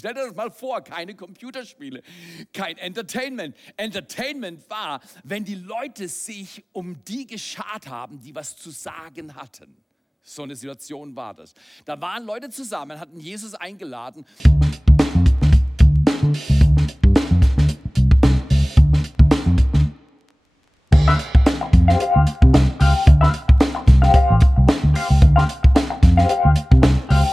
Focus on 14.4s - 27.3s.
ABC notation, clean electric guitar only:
X:1
M:4/4
L:1/16
Q:"Swing 16ths" 1/4=112
K:Dm
V:1 name="Clean electric guitar"
z16 | z16 | z16 | z [Gcf]2 z4 [Gcf] [Gcf]2 z4 [Gcf] z |
z [Gcf]2 z4 [Gcf] [Gcf]2 z4 [Gcf] z | z [Gcf]2 z4 [Gcf] [Gcf]2 z4 [Gcf] z |]